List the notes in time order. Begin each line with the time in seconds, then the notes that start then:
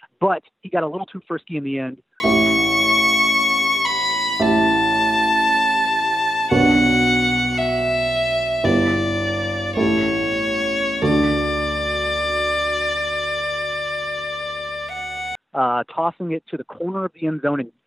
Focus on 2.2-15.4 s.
2.23 A1 E4 G4 E5 C#6
3.85 B5
4.40 A1 E4 G4 E5 A5
6.51 B1 D4 F#4 B4 F#5
7.58 E5
8.64 G1 E4 G4 B4 D5
9.76 A1 E4 G4 A4 C#5
11.01 D2 D4 F#4 A4 D5
14.93 F#5